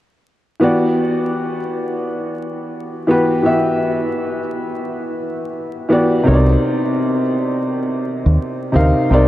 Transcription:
0.60 E3 B3 F#4 G4 D5
3.07 E3 B3 F#4 G4 B4
3.43 E3 B3 F#4 G4 E5
5.89 E3 B3 F#4 G4 D5
6.23 C3 C4 D#4 A#4 C#5
6.28 C2
6.33 D5
8.26 D#2
8.72 D2 C3 C4 D#4 A#4 F5
9.10 C2 C3 C4 D#4 A#4 D5

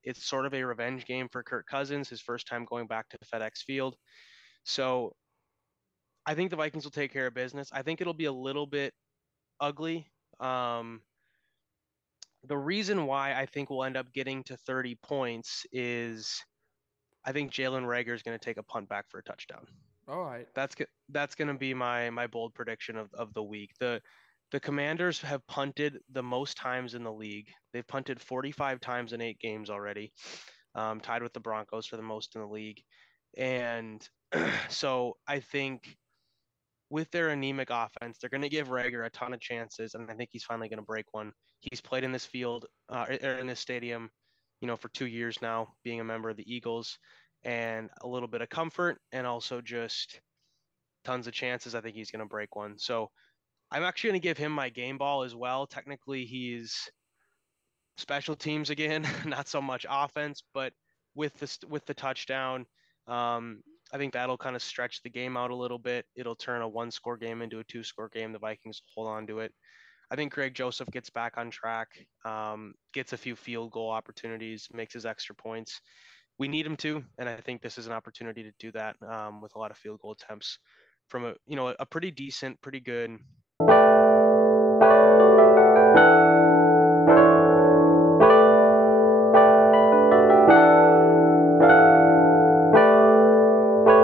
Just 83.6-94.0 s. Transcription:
Already playing: E3 D4 A4 E5
83.68 A3 G4 B4 D5
84.81 A3 G4 B4 C#5
84.90 D5
85.20 F#4 D5
85.38 G4 E5
85.57 A4 F#5
85.76 B4 G5
85.94 E3 D4 A4 F#5
87.07 E3 D4 A4 C5
87.17 C#5
88.20 A3 G4 B4 C#5
88.30 D5
89.34 A3 G4 B4 D5
89.73 B5
89.92 D4 B4
90.11 F#4 D5 E5
90.30 G4 E5
90.47 E3 D4 G#4 F#5
90.56 A4
91.60 E3 D4 A4 F5
91.69 F#5
92.73 A3 G4 B4 D5
93.86 A3 G4 B4 C#5

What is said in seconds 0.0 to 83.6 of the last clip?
It's sort of a revenge game for Kirk Cousins, his first time going back to FedEx Field. So I think the Vikings will take care of business. I think it'll be a little bit ugly. Um, the reason why I think we'll end up getting to 30 points is I think Jalen Reagor is going to take a punt back for a touchdown. All right. That's that's going to be my my bold prediction of, of the week. The the Commanders have punted the most times in the league. They've punted 45 times in eight games already, um, tied with the Broncos for the most in the league. And so I think with their anemic offense, they're going to give Reagor a ton of chances, and I think he's finally going to break one. He's played in this field uh, or in this stadium you know, for two years now, being a member of the Eagles, and a little bit of comfort, and also just tons of chances. I think he's going to break one. So I'm actually going to give him my game ball as well. Technically, he's special teams again, not so much offense, but with the with the touchdown, um, I think that'll kind of stretch the game out a little bit. It'll turn a one score game into a two score game. The Vikings hold on to it. I think Greg Joseph gets back on track, um, gets a few field goal opportunities, makes his extra points. We need him to, and I think this is an opportunity to do that um, with a lot of field goal attempts from a you know a pretty decent, pretty good